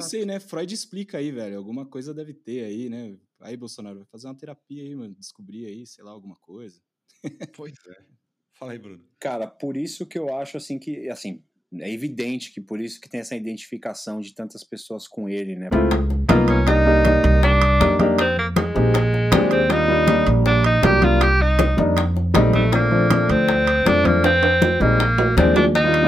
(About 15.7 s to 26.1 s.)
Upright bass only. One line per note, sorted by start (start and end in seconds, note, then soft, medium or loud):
15.73 16.25 C#2 medium
16.29 17.18 C2 medium
17.24 17.77 C2 loud
17.81 18.69 F2 medium
18.76 19.28 A#1 medium
19.32 20.21 D#2 medium
20.26 20.79 A#1 loud
20.83 21.72 C2 medium
21.78 22.31 F2 loud
22.35 23.23 A#1 medium
23.29 23.82 D2 loud
23.86 24.75 F2 medium
24.80 25.33 A#1 medium
25.37 26.08 D#2 medium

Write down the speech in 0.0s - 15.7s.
não sei, né? Freud explica aí, velho. Alguma coisa deve ter aí, né? Aí, Bolsonaro, vai fazer uma terapia aí, mano. Descobrir aí, sei lá, alguma coisa. Pois é. Fala aí, Bruno. Cara, por isso que eu acho assim que, assim, é evidente que por isso que tem essa identificação de tantas pessoas com ele, né?